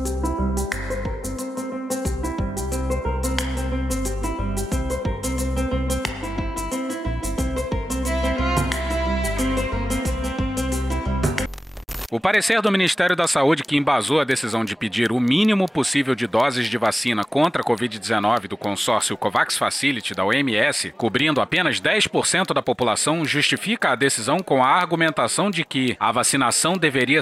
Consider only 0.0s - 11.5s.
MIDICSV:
0, 0, Header, 1, 5, 480
1, 0, Start_track
1, 0, Key_signature, 0, "major"
1, 0, Tempo, 666667
1, 1478, Time_signature, 4, 2, 24, 8
1, 8250, End_track
2, 0, Start_track
2, 0, Title_t, "Cello"
2, 0, Program_c, 0, 42
2, 5799, Note_on_c, 0, 64, 101
2, 6022, Note_off_c, 0, 64, 0
2, 6038, Note_on_c, 0, 65, 105
2, 6261, Note_off_c, 0, 65, 0
2, 6276, Note_on_c, 0, 64, 105
2, 6758, Note_on_c, 0, 60, 94
2, 6769, Note_off_c, 0, 64, 0
2, 6992, Note_on_c, 0, 58, 88
2, 7003, Note_off_c, 0, 60, 0
2, 7233, Note_on_c, 0, 60, 97
2, 7243, Note_off_c, 0, 58, 0
2, 7955, Note_off_c, 0, 60, 0
2, 8250, End_track
3, 0, Start_track
3, 0, Title_t, "Nylon-string guitar"
3, 0, Program_c, 1, 24
3, 35, Note_on_c, 1, 67, 73
3, 156, Note_off_c, 1, 67, 0
3, 167, Note_on_c, 1, 64, 90
3, 266, Note_off_c, 1, 64, 0
3, 274, Note_on_c, 1, 55, 74
3, 395, Note_off_c, 1, 55, 0
3, 408, Note_on_c, 1, 67, 72
3, 506, Note_off_c, 1, 67, 0
3, 517, Note_on_c, 1, 60, 87
3, 643, Note_off_c, 1, 60, 0
3, 647, Note_on_c, 1, 72, 99
3, 710, Note_off_c, 1, 72, 0
3, 754, Note_on_c, 1, 70, 66
3, 831, Note_off_c, 1, 70, 0
3, 890, Note_on_c, 1, 60, 96
3, 987, Note_off_c, 1, 60, 0
3, 996, Note_on_c, 1, 60, 78
3, 1120, Note_off_c, 1, 60, 0
3, 1129, Note_on_c, 1, 60, 93
3, 1227, Note_off_c, 1, 60, 0
3, 1236, Note_on_c, 1, 60, 87
3, 1359, Note_off_c, 1, 60, 0
3, 1367, Note_on_c, 1, 60, 91
3, 1466, Note_off_c, 1, 60, 0
3, 1476, Note_on_c, 1, 67, 82
3, 1596, Note_off_c, 1, 67, 0
3, 1607, Note_on_c, 1, 64, 94
3, 1706, Note_off_c, 1, 64, 0
3, 1716, Note_on_c, 1, 55, 68
3, 1836, Note_off_c, 1, 55, 0
3, 1846, Note_on_c, 1, 67, 75
3, 1945, Note_off_c, 1, 67, 0
3, 1954, Note_on_c, 1, 60, 89
3, 2082, Note_off_c, 1, 60, 0
3, 2087, Note_on_c, 1, 72, 88
3, 2150, Note_off_c, 1, 72, 0
3, 2194, Note_on_c, 1, 70, 72
3, 2271, Note_off_c, 1, 70, 0
3, 2329, Note_on_c, 1, 60, 98
3, 2427, Note_off_c, 1, 60, 0
3, 2437, Note_on_c, 1, 60, 74
3, 2559, Note_off_c, 1, 60, 0
3, 2568, Note_on_c, 1, 60, 98
3, 2666, Note_off_c, 1, 60, 0
3, 2675, Note_on_c, 1, 60, 93
3, 2798, Note_off_c, 1, 60, 0
3, 2807, Note_on_c, 1, 60, 87
3, 2905, Note_off_c, 1, 60, 0
3, 2918, Note_on_c, 1, 67, 80
3, 3037, Note_off_c, 1, 67, 0
3, 3049, Note_on_c, 1, 64, 93
3, 3147, Note_off_c, 1, 64, 0
3, 3156, Note_on_c, 1, 55, 68
3, 3276, Note_off_c, 1, 55, 0
3, 3289, Note_on_c, 1, 67, 70
3, 3386, Note_off_c, 1, 67, 0
3, 3395, Note_on_c, 1, 60, 92
3, 3522, Note_off_c, 1, 60, 0
3, 3529, Note_on_c, 1, 72, 89
3, 3591, Note_off_c, 1, 72, 0
3, 3637, Note_on_c, 1, 70, 67
3, 3713, Note_off_c, 1, 70, 0
3, 3768, Note_on_c, 1, 60, 102
3, 3866, Note_off_c, 1, 60, 0
3, 3874, Note_on_c, 1, 60, 77
3, 3997, Note_off_c, 1, 60, 0
3, 4006, Note_on_c, 1, 60, 94
3, 4104, Note_off_c, 1, 60, 0
3, 4112, Note_on_c, 1, 60, 94
3, 4236, Note_off_c, 1, 60, 0
3, 4244, Note_on_c, 1, 60, 96
3, 4344, Note_off_c, 1, 60, 0
3, 4351, Note_on_c, 1, 67, 75
3, 4473, Note_off_c, 1, 67, 0
3, 4482, Note_on_c, 1, 64, 92
3, 4583, Note_off_c, 1, 64, 0
3, 4592, Note_on_c, 1, 64, 89
3, 4715, Note_off_c, 1, 64, 0
3, 4724, Note_on_c, 1, 64, 90
3, 4824, Note_off_c, 1, 64, 0
3, 4833, Note_on_c, 1, 60, 83
3, 4961, Note_off_c, 1, 60, 0
3, 4964, Note_on_c, 1, 64, 69
3, 5064, Note_off_c, 1, 64, 0
3, 5073, Note_on_c, 1, 64, 69
3, 5195, Note_off_c, 1, 64, 0
3, 5203, Note_on_c, 1, 64, 69
3, 5304, Note_off_c, 1, 64, 0
3, 5312, Note_on_c, 1, 60, 101
3, 5440, Note_off_c, 1, 60, 0
3, 5446, Note_on_c, 1, 72, 95
3, 5509, Note_off_c, 1, 72, 0
3, 5554, Note_on_c, 1, 70, 69
3, 5631, Note_off_c, 1, 70, 0
3, 5686, Note_on_c, 1, 60, 104
3, 5785, Note_off_c, 1, 60, 0
3, 5795, Note_on_c, 1, 60, 78
3, 5918, Note_off_c, 1, 60, 0
3, 5927, Note_on_c, 1, 60, 98
3, 6027, Note_off_c, 1, 60, 0
3, 6036, Note_on_c, 1, 60, 102
3, 6157, Note_off_c, 1, 60, 0
3, 6166, Note_on_c, 1, 60, 103
3, 6265, Note_off_c, 1, 60, 0
3, 6276, Note_on_c, 1, 67, 75
3, 6396, Note_off_c, 1, 67, 0
3, 6408, Note_on_c, 1, 64, 98
3, 6506, Note_off_c, 1, 64, 0
3, 6518, Note_on_c, 1, 55, 67
3, 6637, Note_off_c, 1, 55, 0
3, 6649, Note_on_c, 1, 67, 70
3, 6746, Note_off_c, 1, 67, 0
3, 6758, Note_on_c, 1, 60, 95
3, 6884, Note_off_c, 1, 60, 0
3, 6889, Note_on_c, 1, 72, 95
3, 6951, Note_off_c, 1, 72, 0
3, 6997, Note_on_c, 1, 70, 71
3, 7073, Note_off_c, 1, 70, 0
3, 7128, Note_on_c, 1, 60, 92
3, 7226, Note_off_c, 1, 60, 0
3, 7240, Note_on_c, 1, 60, 81
3, 7362, Note_off_c, 1, 60, 0
3, 7371, Note_on_c, 1, 60, 93
3, 7468, Note_off_c, 1, 60, 0
3, 7476, Note_on_c, 1, 60, 91
3, 7601, Note_off_c, 1, 60, 0
3, 7609, Note_on_c, 1, 60, 98
3, 7707, Note_off_c, 1, 60, 0
3, 7718, Note_on_c, 1, 67, 79
3, 7837, Note_off_c, 1, 67, 0
3, 7849, Note_on_c, 1, 64, 95
3, 7947, Note_off_c, 1, 64, 0
3, 7958, Note_on_c, 1, 55, 72
3, 8077, Note_off_c, 1, 55, 0
3, 8091, Note_on_c, 1, 67, 73
3, 8187, Note_off_c, 1, 67, 0
3, 8199, Note_on_c, 1, 60, 95
3, 8250, Note_off_c, 1, 60, 0
3, 8250, End_track
4, 0, Start_track
4, 0, Title_t, "Analog synth bass"
4, 0, Program_c, 2, 38
4, 0, Note_on_c, 2, 36, 89
4, 233, Note_off_c, 2, 36, 0
4, 277, Note_on_c, 2, 36, 85
4, 461, Note_off_c, 2, 36, 0
4, 520, Note_on_c, 2, 31, 78
4, 835, Note_off_c, 2, 31, 0
4, 890, Note_on_c, 2, 31, 82
4, 969, Note_off_c, 2, 31, 0
4, 1477, Note_on_c, 2, 36, 90
4, 1661, Note_off_c, 2, 36, 0
4, 1717, Note_on_c, 2, 31, 93
4, 1849, Note_on_c, 2, 36, 90
4, 1860, Note_off_c, 2, 31, 0
4, 2152, Note_off_c, 2, 36, 0
4, 2197, Note_on_c, 2, 36, 88
4, 2807, Note_on_c, 2, 31, 90
4, 2818, Note_off_c, 2, 36, 0
4, 3111, Note_off_c, 2, 31, 0
4, 3156, Note_on_c, 2, 31, 93
4, 3340, Note_off_c, 2, 31, 0
4, 3396, Note_on_c, 2, 36, 90
4, 3580, Note_off_c, 2, 36, 0
4, 3637, Note_on_c, 2, 31, 86
4, 3768, Note_on_c, 2, 36, 97
4, 3779, Note_off_c, 2, 31, 0
4, 4072, Note_off_c, 2, 36, 0
4, 4117, Note_on_c, 2, 36, 83
4, 4301, Note_off_c, 2, 36, 0
4, 4355, Note_on_c, 2, 31, 74
4, 4673, Note_off_c, 2, 31, 0
4, 4729, Note_on_c, 2, 31, 88
4, 4809, Note_off_c, 2, 31, 0
4, 5078, Note_on_c, 2, 34, 90
4, 5176, Note_off_c, 2, 34, 0
4, 5210, Note_on_c, 2, 31, 92
4, 5289, Note_off_c, 2, 31, 0
4, 5316, Note_on_c, 2, 36, 86
4, 5500, Note_off_c, 2, 36, 0
4, 5556, Note_on_c, 2, 31, 91
4, 5689, Note_on_c, 2, 36, 98
4, 5700, Note_off_c, 2, 31, 0
4, 5992, Note_off_c, 2, 36, 0
4, 6036, Note_on_c, 2, 36, 94
4, 6649, Note_on_c, 2, 31, 89
4, 6659, Note_off_c, 2, 36, 0
4, 6952, Note_off_c, 2, 31, 0
4, 6997, Note_on_c, 2, 31, 97
4, 7180, Note_off_c, 2, 31, 0
4, 7237, Note_on_c, 2, 36, 87
4, 7421, Note_off_c, 2, 36, 0
4, 7477, Note_on_c, 2, 31, 87
4, 7609, Note_on_c, 2, 36, 95
4, 7620, Note_off_c, 2, 31, 0
4, 7912, Note_off_c, 2, 36, 0
4, 7959, Note_on_c, 2, 36, 88
4, 8142, Note_off_c, 2, 36, 0
4, 8198, Note_on_c, 2, 31, 82
4, 8250, Note_off_c, 2, 31, 0
4, 8250, End_track
5, 0, Start_track
5, 0, Title_t, "Drums"
5, 39, Note_on_c, 9, 46, 63
5, 46, Note_on_c, 9, 82, 54
5, 111, Note_off_c, 9, 46, 0
5, 118, Note_off_c, 9, 82, 0
5, 180, Note_on_c, 9, 82, 33
5, 252, Note_off_c, 9, 82, 0
5, 411, Note_on_c, 9, 46, 43
5, 418, Note_on_c, 9, 82, 60
5, 483, Note_off_c, 9, 46, 0
5, 490, Note_off_c, 9, 82, 0
5, 517, Note_on_c, 9, 26, 78
5, 517, Note_on_c, 9, 46, 64
5, 525, Note_on_c, 9, 82, 56
5, 589, Note_off_c, 9, 26, 0
5, 589, Note_off_c, 9, 46, 0
5, 597, Note_off_c, 9, 82, 0
5, 651, Note_on_c, 9, 46, 28
5, 658, Note_on_c, 9, 82, 32
5, 723, Note_off_c, 9, 46, 0
5, 730, Note_off_c, 9, 82, 0
5, 757, Note_on_c, 9, 36, 95
5, 829, Note_off_c, 9, 36, 0
5, 898, Note_on_c, 9, 82, 69
5, 970, Note_off_c, 9, 82, 0
5, 997, Note_on_c, 9, 46, 60
5, 1005, Note_on_c, 9, 82, 54
5, 1069, Note_off_c, 9, 46, 0
5, 1077, Note_off_c, 9, 82, 0
5, 1132, Note_on_c, 9, 46, 28
5, 1139, Note_on_c, 9, 82, 32
5, 1204, Note_off_c, 9, 46, 0
5, 1211, Note_off_c, 9, 82, 0
5, 1371, Note_on_c, 9, 46, 28
5, 1378, Note_on_c, 9, 82, 66
5, 1443, Note_off_c, 9, 46, 0
5, 1450, Note_off_c, 9, 82, 0
5, 1476, Note_on_c, 9, 36, 111
5, 1478, Note_on_c, 9, 46, 67
5, 1486, Note_on_c, 9, 82, 56
5, 1548, Note_off_c, 9, 36, 0
5, 1550, Note_off_c, 9, 46, 0
5, 1558, Note_off_c, 9, 82, 0
5, 1617, Note_on_c, 9, 82, 32
5, 1689, Note_off_c, 9, 82, 0
5, 1717, Note_on_c, 9, 36, 101
5, 1789, Note_off_c, 9, 36, 0
5, 1849, Note_on_c, 9, 46, 39
5, 1856, Note_on_c, 9, 82, 63
5, 1921, Note_off_c, 9, 46, 0
5, 1928, Note_off_c, 9, 82, 0
5, 1958, Note_on_c, 9, 46, 58
5, 1965, Note_on_c, 9, 82, 56
5, 2030, Note_off_c, 9, 46, 0
5, 2037, Note_off_c, 9, 82, 0
5, 2096, Note_on_c, 9, 82, 33
5, 2168, Note_off_c, 9, 82, 0
5, 2328, Note_on_c, 9, 46, 41
5, 2335, Note_on_c, 9, 82, 67
5, 2400, Note_off_c, 9, 46, 0
5, 2407, Note_off_c, 9, 82, 0
5, 2437, Note_on_c, 9, 26, 75
5, 2437, Note_on_c, 9, 46, 63
5, 2444, Note_on_c, 9, 82, 59
5, 2509, Note_off_c, 9, 26, 0
5, 2509, Note_off_c, 9, 46, 0
5, 2516, Note_off_c, 9, 82, 0
5, 2570, Note_on_c, 9, 46, 28
5, 2577, Note_on_c, 9, 82, 30
5, 2642, Note_off_c, 9, 46, 0
5, 2649, Note_off_c, 9, 82, 0
5, 2816, Note_on_c, 9, 82, 62
5, 2888, Note_off_c, 9, 82, 0
5, 2917, Note_on_c, 9, 46, 62
5, 2924, Note_on_c, 9, 82, 55
5, 2989, Note_off_c, 9, 46, 0
5, 2996, Note_off_c, 9, 82, 0
5, 3048, Note_on_c, 9, 46, 29
5, 3055, Note_on_c, 9, 82, 31
5, 3120, Note_off_c, 9, 46, 0
5, 3127, Note_off_c, 9, 82, 0
5, 3288, Note_on_c, 9, 46, 28
5, 3296, Note_on_c, 9, 82, 60
5, 3360, Note_off_c, 9, 46, 0
5, 3368, Note_off_c, 9, 82, 0
5, 3396, Note_on_c, 9, 36, 116
5, 3396, Note_on_c, 9, 46, 59
5, 3404, Note_on_c, 9, 82, 54
5, 3468, Note_off_c, 9, 36, 0
5, 3468, Note_off_c, 9, 46, 0
5, 3476, Note_off_c, 9, 82, 0
5, 3527, Note_on_c, 9, 46, 26
5, 3534, Note_on_c, 9, 82, 31
5, 3599, Note_off_c, 9, 46, 0
5, 3606, Note_off_c, 9, 82, 0
5, 3636, Note_on_c, 9, 36, 102
5, 3708, Note_off_c, 9, 36, 0
5, 3768, Note_on_c, 9, 46, 39
5, 3775, Note_on_c, 9, 82, 69
5, 3840, Note_off_c, 9, 46, 0
5, 3847, Note_off_c, 9, 82, 0
5, 3875, Note_on_c, 9, 46, 58
5, 3882, Note_on_c, 9, 82, 54
5, 3947, Note_off_c, 9, 46, 0
5, 3954, Note_off_c, 9, 82, 0
5, 4015, Note_on_c, 9, 82, 32
5, 4087, Note_off_c, 9, 82, 0
5, 4247, Note_on_c, 9, 46, 43
5, 4255, Note_on_c, 9, 82, 67
5, 4319, Note_off_c, 9, 46, 0
5, 4327, Note_off_c, 9, 82, 0
5, 4356, Note_on_c, 9, 26, 71
5, 4356, Note_on_c, 9, 36, 61
5, 4356, Note_on_c, 9, 46, 60
5, 4363, Note_on_c, 9, 82, 56
5, 4428, Note_off_c, 9, 26, 0
5, 4428, Note_off_c, 9, 36, 0
5, 4428, Note_off_c, 9, 46, 0
5, 4435, Note_off_c, 9, 82, 0
5, 4489, Note_on_c, 9, 46, 28
5, 4496, Note_on_c, 9, 82, 32
5, 4561, Note_off_c, 9, 46, 0
5, 4568, Note_off_c, 9, 82, 0
5, 4596, Note_on_c, 9, 36, 96
5, 4668, Note_off_c, 9, 36, 0
5, 4730, Note_on_c, 9, 46, 28
5, 4737, Note_on_c, 9, 82, 69
5, 4802, Note_off_c, 9, 46, 0
5, 4809, Note_off_c, 9, 82, 0
5, 4835, Note_on_c, 9, 46, 56
5, 4842, Note_on_c, 9, 82, 54
5, 4907, Note_off_c, 9, 46, 0
5, 4914, Note_off_c, 9, 82, 0
5, 4968, Note_on_c, 9, 46, 28
5, 4975, Note_on_c, 9, 82, 33
5, 5040, Note_off_c, 9, 46, 0
5, 5047, Note_off_c, 9, 82, 0
5, 5208, Note_on_c, 9, 46, 28
5, 5215, Note_on_c, 9, 82, 61
5, 5280, Note_off_c, 9, 46, 0
5, 5287, Note_off_c, 9, 82, 0
5, 5317, Note_on_c, 9, 36, 107
5, 5317, Note_on_c, 9, 46, 60
5, 5324, Note_on_c, 9, 82, 56
5, 5389, Note_off_c, 9, 36, 0
5, 5389, Note_off_c, 9, 46, 0
5, 5396, Note_off_c, 9, 82, 0
5, 5456, Note_on_c, 9, 82, 32
5, 5528, Note_off_c, 9, 82, 0
5, 5557, Note_on_c, 9, 36, 102
5, 5629, Note_off_c, 9, 36, 0
5, 5690, Note_on_c, 9, 46, 41
5, 5697, Note_on_c, 9, 82, 66
5, 5762, Note_off_c, 9, 46, 0
5, 5769, Note_off_c, 9, 82, 0
5, 5797, Note_on_c, 9, 46, 57
5, 5804, Note_on_c, 9, 82, 51
5, 5869, Note_off_c, 9, 46, 0
5, 5876, Note_off_c, 9, 82, 0
5, 5936, Note_on_c, 9, 82, 32
5, 6008, Note_off_c, 9, 82, 0
5, 6168, Note_on_c, 9, 46, 41
5, 6168, Note_on_c, 9, 64, 75
5, 6175, Note_on_c, 9, 82, 64
5, 6240, Note_off_c, 9, 46, 0
5, 6240, Note_off_c, 9, 64, 0
5, 6247, Note_off_c, 9, 82, 0
5, 6277, Note_on_c, 9, 26, 72
5, 6277, Note_on_c, 9, 46, 61
5, 6284, Note_on_c, 9, 82, 55
5, 6349, Note_off_c, 9, 26, 0
5, 6349, Note_off_c, 9, 46, 0
5, 6356, Note_off_c, 9, 82, 0
5, 6411, Note_on_c, 9, 46, 27
5, 6418, Note_on_c, 9, 82, 31
5, 6483, Note_off_c, 9, 46, 0
5, 6490, Note_off_c, 9, 82, 0
5, 6658, Note_on_c, 9, 82, 63
5, 6730, Note_off_c, 9, 82, 0
5, 6757, Note_on_c, 9, 46, 60
5, 6764, Note_on_c, 9, 82, 52
5, 6829, Note_off_c, 9, 46, 0
5, 6836, Note_off_c, 9, 82, 0
5, 6890, Note_on_c, 9, 46, 28
5, 6897, Note_on_c, 9, 82, 31
5, 6962, Note_off_c, 9, 46, 0
5, 6969, Note_off_c, 9, 82, 0
5, 7130, Note_on_c, 9, 46, 26
5, 7137, Note_on_c, 9, 82, 65
5, 7202, Note_off_c, 9, 46, 0
5, 7209, Note_off_c, 9, 82, 0
5, 7237, Note_on_c, 9, 36, 104
5, 7238, Note_on_c, 9, 46, 63
5, 7245, Note_on_c, 9, 82, 51
5, 7309, Note_off_c, 9, 36, 0
5, 7310, Note_off_c, 9, 46, 0
5, 7317, Note_off_c, 9, 82, 0
5, 7377, Note_on_c, 9, 82, 31
5, 7449, Note_off_c, 9, 82, 0
5, 7477, Note_on_c, 9, 36, 95
5, 7549, Note_off_c, 9, 36, 0
5, 7611, Note_on_c, 9, 46, 43
5, 7618, Note_on_c, 9, 82, 62
5, 7683, Note_off_c, 9, 46, 0
5, 7690, Note_off_c, 9, 82, 0
5, 7718, Note_on_c, 9, 46, 64
5, 7725, Note_on_c, 9, 82, 48
5, 7790, Note_off_c, 9, 46, 0
5, 7797, Note_off_c, 9, 82, 0
5, 7857, Note_on_c, 9, 82, 30
5, 7929, Note_off_c, 9, 82, 0
5, 8088, Note_on_c, 9, 46, 43
5, 8088, Note_on_c, 9, 64, 79
5, 8096, Note_on_c, 9, 82, 58
5, 8160, Note_off_c, 9, 46, 0
5, 8160, Note_off_c, 9, 64, 0
5, 8168, Note_off_c, 9, 82, 0
5, 8195, Note_on_c, 9, 26, 70
5, 8195, Note_on_c, 9, 46, 65
5, 8202, Note_on_c, 9, 82, 51
5, 8250, Note_off_c, 9, 26, 0
5, 8250, Note_off_c, 9, 46, 0
5, 8250, Note_off_c, 9, 82, 0
5, 8250, End_track
0, 0, End_of_file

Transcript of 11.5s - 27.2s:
O parecer do Ministério da Saúde que embasou a decisão de pedir o mínimo possível de doses de vacina contra a Covid-19 do consórcio COVAX Facility da OMS, cobrindo apenas 10% da população, justifica a decisão com a argumentação de que a vacinação deveria